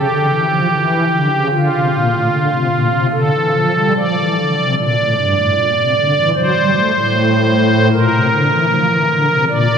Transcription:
pipe organ
Already playing: G4
0.09 D3
0.28 E3
0.49 F3
0.70 E3
1.11 D3
1.32 C#3
1.51 D3 F4
1.71 C3
1.91 A#2
2.11 A2
2.30 D3
2.51 C3
2.70 A#2
2.91 C3
3.12 D3 A4
3.32 E3
3.53 F3
3.74 G3
3.96 F3 D5
4.17 E3
4.37 D3
4.58 C3
4.77 A#2 D5
4.98 A2
5.17 G2
5.37 A2
5.57 A#2
5.77 C3
5.97 D3
6.15 E3
6.35 F#3 C5
6.55 G3
6.75 A3
6.95 A2
7.92 A#2 A#4
8.11 C3
8.30 D3
8.49 E3
8.70 F3
8.89 E3
9.10 D3
9.29 C3
9.49 A#2 D5
9.69 A2

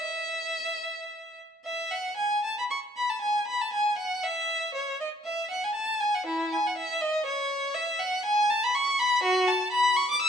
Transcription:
violin
Already playing: E5
1.65 E5
1.91 F#5
2.17 G#5
2.45 A5
2.59 B5
2.70 C#6
2.96 B5
3.09 A5
3.21 G#5
3.47 B5
3.61 A5
3.73 G#5
3.98 F#5
4.23 E5
4.75 C#5
5.01 D#5
5.25 E5
5.51 F#5
5.64 G#5
5.75 A5
6.00 G#5
6.14 F#5
6.26 E4
6.52 G#5
6.67 F#5
6.77 E5
7.01 D#5
7.26 C#5
7.74 E5
7.99 F#5
8.25 G#5
8.50 A5
8.64 B5
8.75 C#6
8.99 B5
9.23 F#4
9.48 A5
9.72 B5
9.97 C#6
10.11 D6
10.22 E6

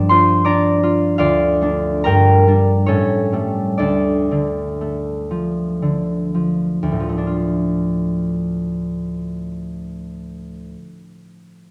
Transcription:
harp
Already playing: G2 F3 D4 A#4 D5 G5 A#5
0.09 F4 C5 C6
0.45 D4 D5 A#5 D6
0.83 F4
1.18 D2 F4 D5 F5
1.61 A3 D4
2.04 G2 A#4 G5 A#5
2.47 G3 D4
2.86 A2 C#4 A4 C#5
3.32 G3 A3
3.78 D2 D4 A4 D5
4.31 D3
4.81 A3
5.31 F3
5.82 D3
6.35 F3
6.83 D2
6.92 A2
7.00 F3
7.09 A3
7.18 D4
7.27 F4

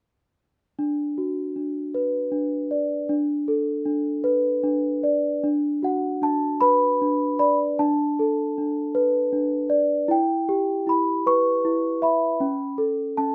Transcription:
celesta
0.79 D4
1.18 F#4
1.56 D4
1.95 B4
2.32 D4
2.71 D5
3.09 D4
3.48 A4
3.85 D4
4.24 B4
4.64 D4
5.03 D5
5.44 D4
5.83 F#4 F#5
6.22 D4 A5
6.61 B4 B5
7.01 D4
7.39 D5 B5
7.79 D4 A5
8.19 A4
8.58 D4
8.95 B4
9.33 D4
9.70 D5
10.08 E4 G5
10.49 G4
10.87 E4 B5
11.27 B4 C#6
11.65 E4
12.02 E5 B5
12.40 C#4
12.78 A4
13.17 C#4 A5

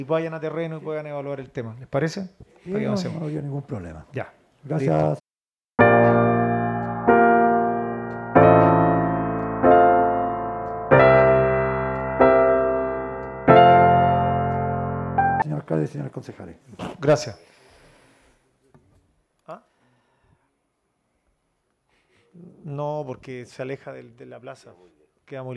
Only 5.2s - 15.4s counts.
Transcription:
grand piano
5.79 A#1 A#2 A#3 F4 G4 D5
7.07 A#3 F4 G4 A#4
8.35 A1 A2 C4 F4 A4 D5
8.43 D#5
9.63 C4 F4 A4 D#5
9.71 F5
10.91 C2 C3 C4 G4 A#4 D5
10.99 E5
12.20 C4 G4 A#4 E5
13.48 F1 F2 C4 F4 A4 E5
13.56 F5
15.18 G5

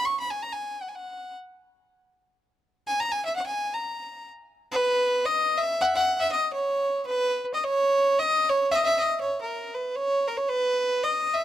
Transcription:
fiddle
0.05 C#6
0.20 B5
0.30 G#5
0.43 A#5
0.53 G#5
0.82 F#5
0.88 G#5
0.95 F#5
2.87 G#5
3.00 A#5
3.12 G#5
3.25 E5
3.36 F#5
3.46 G#5
3.74 A#5
4.72 B4
5.25 D#5
5.57 E5
5.81 E5 F#5
5.96 F#5
6.20 E5
6.32 D#5
6.53 C#5
7.06 B4
7.54 D#5
7.64 C#5
8.19 D#5
8.50 C#5
8.71 D#5 E5
8.86 E5
8.98 D#5
9.21 C#5
9.41 A#4
9.74 B4
9.96 C#5
10.28 A#4
10.37 C#5
10.49 B4
11.04 D#5
11.34 E5

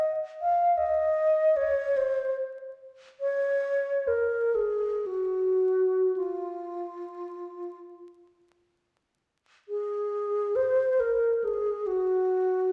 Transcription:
alto flute
Already playing: D#5
0.41 F5
0.77 D#5
1.56 C#5
1.97 C5
3.21 C#5
4.08 A#4
4.55 G#4
5.06 F#4
6.16 F4
9.69 G#4
10.56 C5
11.00 A#4
11.44 G#4
11.87 F#4

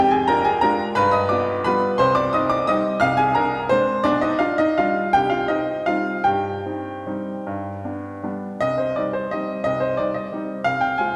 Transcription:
upright piano
Already playing: F2 G4 G5
0.11 G#4 G#5
0.28 D4 F4 A#4 A#5
0.44 G#4 G#5
0.61 G#3 D4 F4 A#4 A#5
0.95 G2 B4 B5
1.11 D#5 D#6
1.29 B3 F4 D5 D6
1.64 G3 B3 F4 B4 B5
1.98 C2 C5 C6
2.15 D5 D6
2.33 C4 D#4 D#5 D#6
2.50 D5 D6
2.67 G3 C4 D#4 D#5 D#6
3.00 C2 F5 F6
3.17 G#4 G#5
3.35 D4 A#4 A#5
3.69 G#3 C4 D4 C5
4.04 B1 D4 D5
4.21 D#4 D#5
4.39 D4 F4 F5
4.58 D#4 D#5
4.78 G3 D4 F4 F5
5.13 C2 G4 G5
5.30 F4 F5
5.48 C4 D#4 D#5
5.86 G3 C4 D#4 F4 F5
6.24 G2 G4 G5
6.65 C4 D#4
7.07 G3 C4 D#4
7.47 G2
7.84 B3 D4
8.23 G3 B3 D4
8.61 C2 D#5
8.78 C5
8.96 G3 C4 D#4 D5
9.13 C5
9.31 G3 C4 D#4 D#5
9.64 C2 D#5
9.80 C5
9.97 G3 C4 D#4 D5
10.14 D#5
10.33 G3 C4 D#4
10.64 C2 F5
10.81 G5
10.98 G#3 C4 F4 G#5

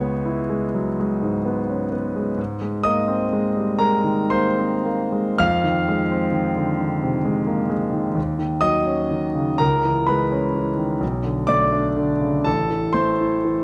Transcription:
grand piano
Already playing: C#2 G#3 C#5 C#6
0.00 B3
0.25 E4
0.50 G#3
0.74 F#3
1.00 G#3
1.22 G#2
1.45 B3
1.70 C#4
1.92 B3
2.16 G#3
2.37 G#2
2.62 G#3
2.83 A#3 D#5 D#6
3.08 C4
3.33 G#3
3.57 G3
3.79 G#3 A#4 A#5
4.04 D#3
4.30 A#3 C5 C6
4.58 C4
4.85 A#3
5.12 G#3
5.38 F2 F5 F6
5.64 D#3
5.88 G#3
6.11 C4
6.32 D#3
6.56 D3
6.79 D#3
7.03 C3
7.25 G#3
7.47 A#3
7.70 G#3
7.93 D#3
8.15 D#2
8.39 D#3
8.61 F#3 D#5 D#6
8.86 C#4
9.11 D#3
9.35 C#3
9.58 C#2 A#4 A#5
9.85 E3
10.07 G#3 B4 B5
10.31 C#4
10.54 E3
10.77 D#3
11.00 B1
11.24 D3
11.47 A3 D5 D6
11.72 D4
11.96 D3
12.21 C#3
12.44 A1 A4 A5
12.70 E3
12.93 A3 C5 C6
13.21 E4
13.45 E3

